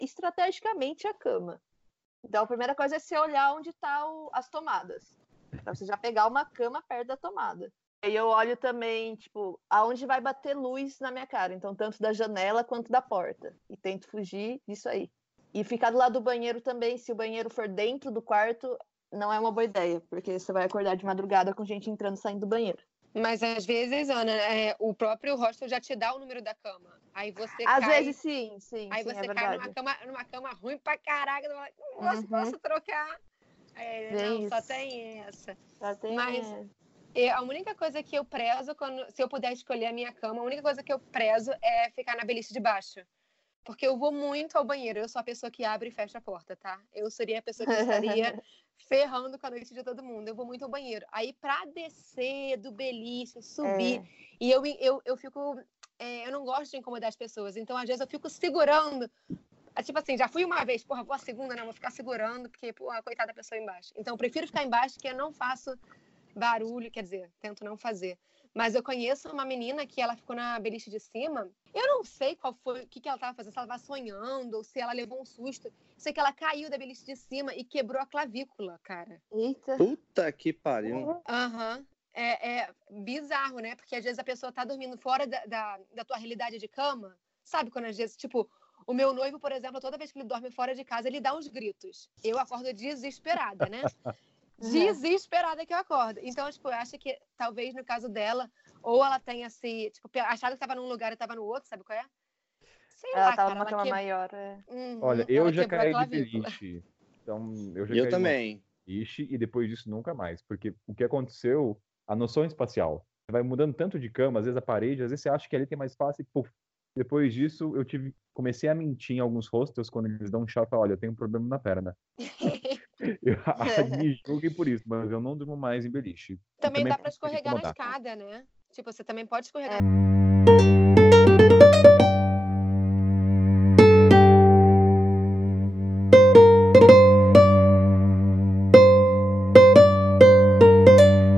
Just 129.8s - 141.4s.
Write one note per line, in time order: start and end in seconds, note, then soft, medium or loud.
129.80 132.44 G2 medium
129.80 129.99 D5 medium
130.47 130.59 A#4 medium
130.59 130.96 G4 medium
130.97 131.12 A4 medium
131.12 131.26 A#4 medium
131.27 131.39 G4 medium
131.39 131.50 A4 medium
131.50 131.62 A#4 medium
131.61 131.73 D5 medium
131.73 131.84 D#5 medium
131.84 131.99 D5 medium
132.00 132.98 G5 medium
132.44 135.76 G2 medium
133.78 134.07 A4 medium
134.11 135.48 G4 medium
135.76 139.09 G2 medium
136.13 136.35 C5 medium
136.35 136.74 A#4 medium
136.75 136.81 C5 medium
136.81 136.88 A#4 medium
136.89 137.34 C5 medium
137.35 138.33 D5 medium
138.74 139.54 C5 medium
139.10 141.38 G2 medium
139.55 139.75 C5 medium
139.76 140.20 D5 medium
140.21 140.61 C5 medium
140.61 140.86 A#4 medium
140.86 140.98 C5 medium
140.98 141.38 D5 medium